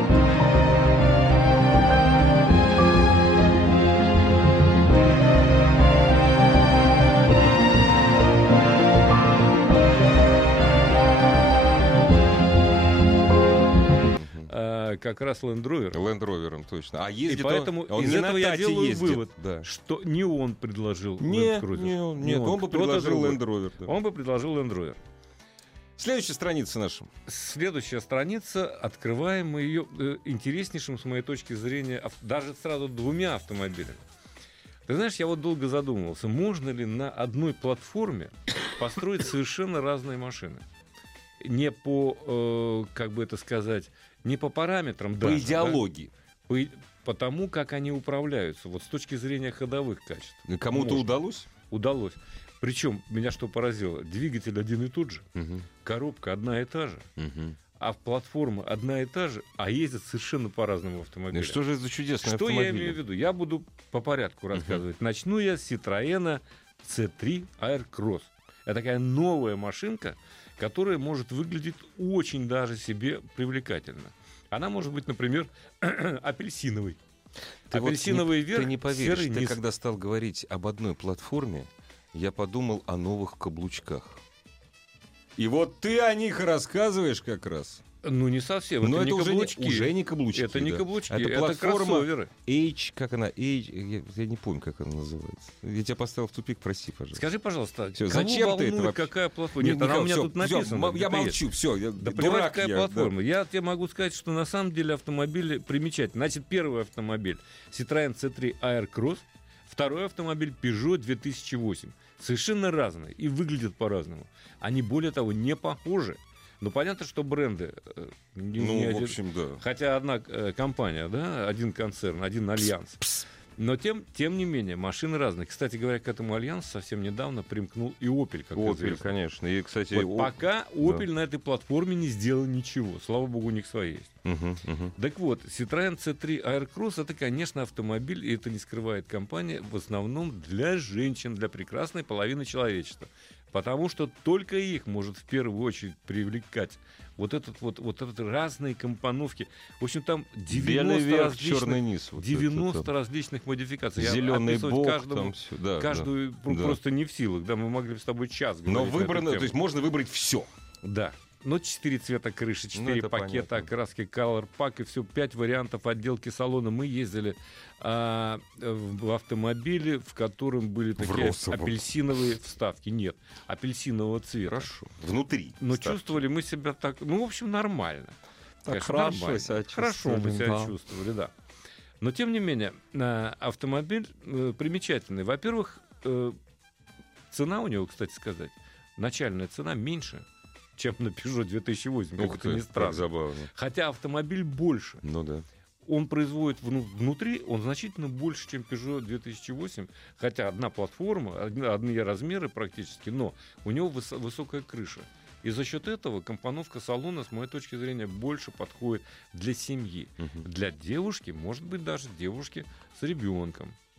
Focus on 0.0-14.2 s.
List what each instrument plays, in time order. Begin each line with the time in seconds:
Already playing: felt piano G#5
0.08 analog synth bass C2, cello section C3, synth arpeggio sound C3, viola section D#3 C4, analog synth pad D#3 C4 C5, french horn section C4 D#4, violin section D#4 C5 D#5, taiko
0.25 analog synth bass C2, synth arpeggio sound D#3
0.38 analog synth bass C3, viola section D#3 C4, synth arpeggio sound G3, violin section D4 D5, felt piano A#5
0.55 analog synth bass C2, synth arpeggio sound C3, taiko
0.68 analog synth bass C2, viola section D#3 C4, violin section D#4 C5
0.85 analog synth bass C2
0.98 analog synth bass C2, synth arpeggio sound C3, viola section D#3 D4, violin section D4 D5 F5, taiko
1.14 analog synth bass C2, synth arpeggio sound C4
1.29 analog synth bass C2, synth arpeggio sound C3, viola section D#3 C4, french horn section C4 D#4, violin section D#4 C5 G5
1.45 analog synth bass C2
1.59 analog synth bass C3, viola section D#3 D4, synth arpeggio sound G3, violin section D4 D5
1.74 analog synth bass C2, synth arpeggio sound C3, taiko
1.90 analog synth bass C2, viola section D#3 C4, violin section D#4 C5, felt piano G6
2.04 analog synth bass C2, synth arpeggio sound C4
2.19 analog synth bass C2, synth arpeggio sound C3, viola section D#3 D4, violin section D4 D5
2.35 analog synth bass C3, synth arpeggio sound G3
2.49 cello section F2, analog synth bass F2, synth arpeggio sound F3, analog synth pad F3 F4, viola section G#3 C4, french horn section C4 F4, violin section G#4 C5 G#5, taiko
2.64 analog synth bass F2, synth arpeggio sound G#3
2.78 viola section F3 G#3, analog synth bass F3, synth arpeggio sound C4, violin section F4 G#4, felt piano D6
2.94 analog synth bass F2, synth arpeggio sound F3, taiko
3.09 analog synth bass F2, viola section G#3 C4, violin section G#4 C5
3.25 analog synth bass F2
3.39 analog synth bass F2, viola section F3 G#3, synth arpeggio sound F3, violin section F4 G#4 D#5, taiko
3.55 analog synth bass F2, synth arpeggio sound F4
3.67 analog synth bass F2, synth arpeggio sound F3, viola section G#3 C4, french horn section C4 F4, violin section G#4 C5 F5
3.85 analog synth bass F2
3.98 viola section F3 G#3, analog synth bass F3, synth arpeggio sound C4, violin section F4 G#4
4.14 analog synth bass F2, synth arpeggio sound F3, taiko
4.29 analog synth bass F2, viola section G#3 C4, violin section G#4 C5, taiko low-mid
4.44 analog synth bass F2, synth arpeggio sound F4, taiko mid
4.59 analog synth bass F2, viola section F3 G#3, synth arpeggio sound F3, violin section F4 G#4, taiko mid
4.75 analog synth bass F3, synth arpeggio sound C4, taiko low
4.89 analog synth bass C2, synth arpeggio sound C3, cello section C3, viola section D#3 C4, analog synth pad D#3 C4 C5, french horn section C4 D#4, violin section D#4 C5 D#5, taiko
5.05 analog synth bass C2, synth arpeggio sound D#3
5.19 analog synth bass C3, viola section D#3 C4, synth arpeggio sound G3, violin section D4 D5
5.35 analog synth bass C2, synth arpeggio sound C3, taiko
5.49 analog synth bass C2, viola section D#3 C4, violin section D#4 C5
5.65 analog synth bass C2
5.79 analog synth bass C2, synth arpeggio sound C3, viola section D#3 D4, violin section D4 D5 F5, felt piano C5 C6, taiko
5.94 analog synth bass C2, synth arpeggio sound C4
6.09 analog synth bass C2, synth arpeggio sound C3, viola section D#3 C4, french horn section C4 D#4, violin section D#4 C5 G5
6.23 analog synth bass C2
6.39 analog synth bass C3, viola section D#3 D4, synth arpeggio sound G3, violin section D4 D5
6.54 analog synth bass C2, synth arpeggio sound C3, taiko
6.70 analog synth bass C2, viola section D#3 C4, violin section D#4 C5
6.85 analog synth bass C2, synth arpeggio sound C4
6.99 analog synth bass C2, synth arpeggio sound C3, viola section D#3 D4, violin section D4 D5
7.14 analog synth bass C3, synth arpeggio sound G3
7.29 analog synth bass A#2, cello section A#2, viola section D3 C4, analog synth pad F3, synth arpeggio sound A#3, french horn section C4 D4, violin section F4 C5 A#5, taiko
7.45 analog synth bass A#2, synth arpeggio sound D4
7.59 viola section F3 A#3, analog synth bass A#3, violin section D4 A#4, synth arpeggio sound F4
7.74 analog synth bass A#2, synth arpeggio sound A#3, taiko
7.89 analog synth bass A#2, viola section D3 C4, violin section F4 C5
8.05 analog synth bass A#2
8.19 analog synth bass A#2, viola section F3 A#3, synth arpeggio sound A#3, violin section D4 A#4 D#5, taiko
8.35 analog synth bass A#2, synth arpeggio sound A#4
8.49 analog synth bass A#2, viola section D3 C4, synth arpeggio sound A#3, french horn section C4 D4, violin section F4 C5 F5
8.64 analog synth bass A#2
8.79 viola section F3 A#3, analog synth bass A#3, violin section D4 A#4, synth arpeggio sound F4
8.94 analog synth bass A#2, synth arpeggio sound A#3, taiko
9.09 analog synth bass A#2, viola section D3 C4, violin section F4 C5, felt piano D6
9.24 analog synth bass A#2, synth arpeggio sound A#4
9.38 analog synth bass A#2, viola section F3 A#3, synth arpeggio sound A#3, violin section D4 A#4
9.54 analog synth bass A#3, synth arpeggio sound F4
9.69 analog synth bass C2, synth arpeggio sound C3, cello section C3, viola section D#3 C4, analog synth pad D#3 C4 C5, french horn section C4 D#4, violin section D#4 C5 D#5, taiko
9.84 analog synth bass C2, synth arpeggio sound D#3
10.00 analog synth bass C3, viola section D#3 C4, synth arpeggio sound G3, violin section D4 D5
10.14 analog synth bass C2, synth arpeggio sound C3, taiko
10.29 analog synth bass C2, viola section D#3 C4, violin section D#4 C5
10.45 analog synth bass C2
10.59 analog synth bass C2, synth arpeggio sound C3, viola section D#3 D4, violin section D4 D5 F5, taiko
10.75 analog synth bass C2, synth arpeggio sound C4
10.89 analog synth bass C2, synth arpeggio sound C3, viola section D#3 C4, french horn section C4 D#4, violin section D#4 C5 G5
11.05 analog synth bass C2
11.19 analog synth bass C3, viola section D#3 D4, synth arpeggio sound G3, violin section D4 D5
11.34 analog synth bass C2, synth arpeggio sound C3, taiko
11.49 analog synth bass C2, viola section D#3 C4, violin section D#4 C5
11.64 analog synth bass C2, synth arpeggio sound C4
11.79 analog synth bass C2, synth arpeggio sound C3, viola section D#3 D4, violin section D4 D5
11.94 analog synth bass C3, synth arpeggio sound G3
12.09 analog synth bass F2, cello section F2, viola section F3 C4, synth arpeggio sound F3, analog synth pad G#3 F4, french horn section C4 G#4, violin section G#4 C5 F5, taiko
12.25 analog synth bass F2, synth arpeggio sound G#3
12.39 analog synth bass F3, viola section G#3, synth arpeggio sound C4, violin section F4 G#4
12.54 analog synth bass F2, synth arpeggio sound F3, taiko
12.69 analog synth bass F2, viola section F3 C4, violin section G#4 C5
12.84 analog synth bass F2
12.99 analog synth bass F2, synth arpeggio sound F3, viola section G#3, violin section F4 G#4, taiko
13.14 analog synth bass F2, synth arpeggio sound F4
13.29 analog synth bass F2, viola section F3 C4, synth arpeggio sound F3, french horn section C4 G#4, violin section G#4 C5, felt piano C5 C6
13.44 analog synth bass F2
13.58 analog synth bass F3, viola section G#3, synth arpeggio sound C4, violin section F4 G#4
13.73 analog synth bass F2, synth arpeggio sound F3, taiko
13.88 analog synth bass F2, viola section F3 C4, violin section G#4 C5, taiko mid
14.03 analog synth bass F2, synth arpeggio sound F4, taiko high